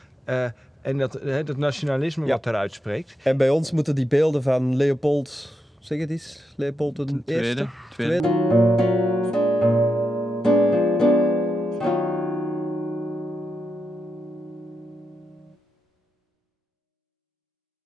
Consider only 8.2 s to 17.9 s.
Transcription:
nylon-string guitar
Already playing: D#3
8.23 F#3 C#4 F4
8.50 A#2
8.78 F#3 C#4 F4
9.33 G#3 D4
9.61 A#2
10.45 G#3 B3 D4
10.72 F3
11.00 G#3 B3 D4
11.80 D#3 F#3 C#4
11.86 F4

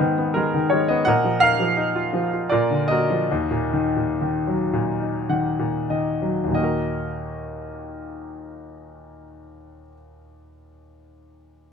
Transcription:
grand piano
Already playing: G#2 G#3 B3 D#4 G#4 B4
0.00 D#3
0.18 B3
0.34 G#3 A#4
0.54 D#3
0.70 G#3 C#5
0.88 B3 D#5
1.05 A#2 A#4 D#5 F#5
1.24 F3
1.40 D#4 A#4 F5
1.60 F3
1.77 D#4
1.96 F4
2.13 F3
2.33 F4
2.50 A#2 F4 A#4 D5
2.70 D3
2.88 A#3 F#4 A#4 D#5
3.10 F3
3.31 D#2
3.51 A#2
3.73 D#3
3.97 A#2
4.21 D#3
4.47 F#3
4.73 A#2
5.01 D#4
5.29 D#3 F#5
5.59 A#2
5.90 D#3 D#5
6.22 F#3
6.44 D#2 A#2
6.52 D#3 A#3 D#5
6.60 F#4 A#4

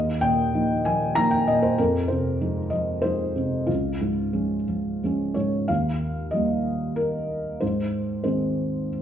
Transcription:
felt piano
Already playing: D#2 D#5
0.21 A#2 G5
0.54 F3 A#3 D#4
0.85 F3 G#5
1.15 F3 A#3 D#4 A#5
1.31 G5
1.48 A#2 D#5
1.63 C5
1.78 F2 A#4
2.08 C3 C5
2.41 F3 G#3 D#4
2.70 F3 D#5
3.02 F3 G#3 D#4 C5
3.36 C3
3.67 C#2 F4
4.01 G#2
4.33 F3 G#3 C#4
4.68 F3
5.03 F3 G#3 C#4
5.34 G#2 C#5
5.68 D#2 F5
6.31 F3 G3 A#3 D#5
6.96 A#4
7.61 G#2 C5
8.24 D#3 G#3 C4 C5

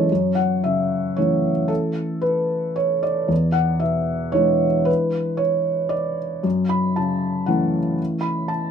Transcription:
felt piano
Already playing: F#2 G#3 C#4 D4 G#4 A4 C#5
0.00 E3
0.12 F#2
0.35 F#5
0.64 C#3 E5
1.16 E3 A3 C#4 C#5
1.68 A4
2.21 B4
2.76 C#5
3.03 D5
3.28 E2
3.52 F#5
3.80 B2 E5
4.32 E3 G#3 D4 C#5
4.85 B4
5.37 C#5
5.89 D5
6.43 F#2
6.69 B5
6.96 C#3 A5
7.46 E3 A3 C#4 F#5
8.21 B5
8.48 A5

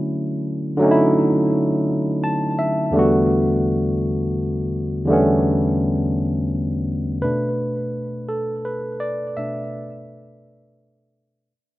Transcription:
tine electric piano
Already playing: D3 F#3 A3 C#4 E4
0.77 D3 F#3 A3
0.83 C#4 D#4
0.91 E4
2.24 A5
2.59 E5
2.91 E2 D3 G3
2.95 A3 B3 F#4
5.05 E2 D3 G3
5.10 A3 B3 C#4
7.22 B2 A3 D4 B4
8.29 A4
8.65 B4
9.00 D5
9.37 B2 A3 D4 E5

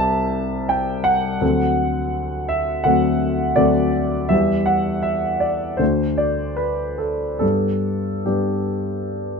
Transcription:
grand piano
Already playing: C2 G3 C4 C5 E5 A5
0.69 G5
1.04 F#5
1.41 D2 F#3 C4 A4
2.49 E5
2.84 D2 F#3 C4 A4 F#5
3.56 D2 F#3 C4 A4 D5
4.29 E2 G3 B3 G4 E5
4.66 F#5
5.03 E5
5.40 D5
5.77 D2 A3 D4 F#4 C5
6.18 D5
6.57 B4
6.98 A4
7.39 G2 B3 D4 G4 A4
8.25 G2 B3 D4 G4

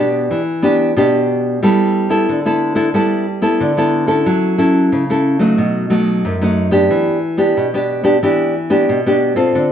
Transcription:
nylon-string guitar
Already playing: B2 B3 D4 G4
0.31 E3
0.62 B3 D4 G4
0.97 B2 B3 D4 G4
1.63 G3 B3 E4 A4
2.10 B3 E4 A4
2.29 D3
2.45 B3 E4 A4
2.75 B3 E4 A4
2.94 G3 B3 E4 A4
3.42 B3 E4 A4
3.60 D3
3.77 B3 E4 A4
4.07 C#4 E4 A4
4.26 F#3
4.58 C#4 E4 A4
4.92 C#3
5.10 C#4 E4 A4
5.39 F#3 A3 D#4
5.58 B2
5.90 F#3 A3 D#4
6.25 F#2
6.42 F#3 A3 D#4
6.71 B3 D4 G4
6.91 E3
7.37 B3 D4 G4
7.57 B2
7.74 B3 D4 G4
8.03 B3 D4 G4
8.23 E3 B3 D4 G4
8.70 B3 D4 G4
8.89 B2
9.06 B3 D4 G4
9.36 C4 F4 A4
9.55 D3

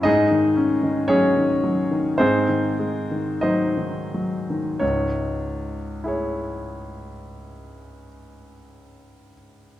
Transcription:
grand piano
0.03 G#2 D#4 G#4 D#5
0.31 D#3
0.56 C#4
0.83 D#3
1.08 F#3 C#4 G#4 C#5
1.37 D#3
1.63 F#3
1.91 D#3
2.18 G#2 C4 G#4 C5
2.49 D#3
2.79 G#3
3.11 D#3
3.41 F#3 D#4 C5 D#5
3.77 D#3
4.14 F#3
4.50 D#3
4.80 C#2 G#2 C#5
6.04 E4 G#4
6.08 C#5

